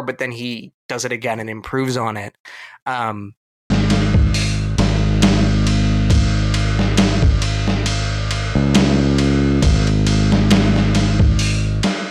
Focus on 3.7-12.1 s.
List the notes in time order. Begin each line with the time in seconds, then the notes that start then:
Already playing: G#1
3.72 snare
3.90 snare, ride
4.14 kick
4.34 open hi-hat
4.78 G#1, snare, ride
5.22 snare, ride
5.67 ride
6.10 kick, ride
6.54 ride
6.79 snare
6.97 snare, ride
7.22 kick
7.42 ride
7.68 snare
7.86 ride
8.31 ride
8.55 C#2
8.75 snare, ride
9.18 ride
9.62 G#1, kick, ride
9.87 ride
10.07 ride
10.32 snare
10.51 snare, ride
10.76 snare
10.95 snare, ride
11.19 kick
11.39 open hi-hat
11.83 snare, ride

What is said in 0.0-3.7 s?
but then he does it again and improves on it. Um,